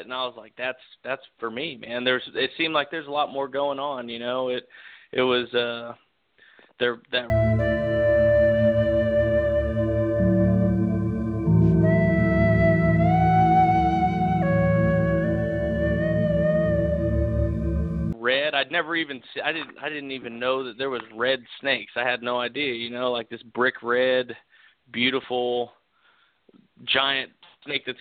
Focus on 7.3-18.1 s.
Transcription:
Already playing: D2 A2 A3 E5
7.59 D5
10.20 F#3
11.47 E3
11.82 E5
12.97 F#5
14.42 C#5
15.24 D5
15.92 D2 A2
16.03 D#5
16.25 D5
16.48 D#5
16.69 D5

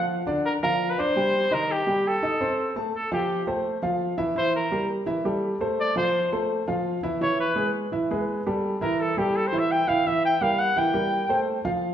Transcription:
Already playing: F3 F4 F5
0.27 D3 D4 D5
0.46 A#4
0.63 F3 F4 A#4 F5
0.90 B4
0.98 D4 C5 D5 D6
1.16 G3 G4 G5
1.51 D#3 D#4 A#4 D#5
1.72 G4
1.87 G3 G4 G5
2.08 A4
2.23 D#4 D#5 D#6
2.41 C4 C5 C6
2.76 A3 A4 A5
2.95 A4
3.12 F3 F4 G4 F5
3.47 A3 A4 C5
3.82 F3 F4 F5
4.18 E3 E4 E5
4.35 E3 E4 C5 E5
4.56 A#4
4.72 G3 G4 A#4
5.06 E3 E4 E5
5.25 G3 G4 A4
5.61 A3 A4 C5
5.80 D5
5.96 F3 F4 C5 F5
6.32 A3 A4 C5
6.68 F3 F4 F5
7.03 E3 E4 E5
7.21 E3 E4 C#5 E5
7.40 B4
7.56 G#3 G#4 B4
7.92 E3 E4 E5
8.11 G#3 G#4 B4
8.47 G3 G4 A4
8.81 E3 E4 A#4 E5
9.01 A4
9.17 G3 G4 A4
9.36 A4
9.47 C5
9.52 E3 E4 E5
9.59 E5
9.71 G5
9.88 E3 E4 E5 F5
10.06 E3 E4 E5
10.25 G5
10.41 G3 G4 A#4 F5
10.59 F#5
10.76 E3 E4 E5 G5
10.94 G3 G4 A#4
11.29 A3 A4 C5
11.65 F3 F4 F5

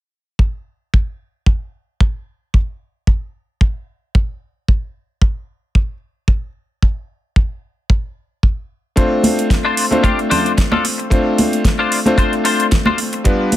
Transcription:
0.39 kick
0.94 kick
1.46 kick
2.00 kick
2.54 kick
3.07 kick
3.61 kick
4.15 kick
4.68 kick
5.22 kick
5.75 kick
6.28 kick
6.82 kick
7.36 kick
7.90 kick
8.43 kick
8.96 A3 C4 D4 F4 C5, kick, closed hi-hat
9.24 open hi-hat, high conga
9.39 closed hi-hat
9.50 kick, snare, closed hi-hat
9.65 D4 F4 C5
9.77 open hi-hat
9.91 A3 C4 D4 F4 C5, high conga
10.03 D4 F4 G4, kick, closed hi-hat
10.19 closed hi-hat
10.30 D4 F4 C5, open hi-hat, low conga
10.46 closed hi-hat
10.58 kick, snare, closed hi-hat
10.72 D4 F4 A4, high conga
10.85 open hi-hat
10.98 muted clean electric guitar stroke, closed hi-hat
11.10 A3 C4 D4 F4 C5, kick, closed hi-hat
11.38 open hi-hat, high conga
11.53 closed hi-hat
11.65 kick, snare, closed hi-hat
11.79 D4 F4 C5
11.92 open hi-hat
12.06 A3 C4 D4 F4 C5, closed hi-hat, high conga
12.18 D4 F4 C5, kick, closed hi-hat
12.33 closed hi-hat
12.45 D4 F4 C5, open hi-hat
12.60 closed hi-hat
12.72 kick, snare, closed hi-hat
12.86 D4 F4 C5, high conga
12.98 open hi-hat
13.13 muted clean electric guitar stroke, closed hi-hat
13.24 G3 B3 D4 F4 B4, kick, closed hi-hat
13.52 open hi-hat, high conga

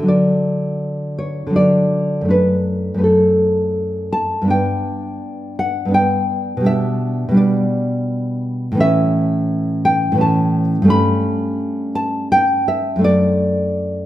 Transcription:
0.00 D3 F#3
0.06 D4 D5
1.18 C#5
1.47 D3 F#3
1.53 D4 D5
2.21 F#2 A3
2.29 D4 B4
2.94 F#2 A3
2.98 D4 B4
3.04 A4
4.13 A5
4.42 G2 B3
4.48 D4 G5
5.59 F#5
5.85 G2 B3
5.91 D4 G5
6.57 B2 G3
6.64 D4 E5
7.29 B2 G3
7.34 D4 D5
8.72 A2 E3
8.78 C#4 E5
9.85 G5
10.12 A2 E3
10.18 C#4 A5
10.82 G2 A3
10.88 C#4 B5
11.95 A5
12.32 G5
12.68 E5
12.96 F#2 A3
13.01 D4 D5

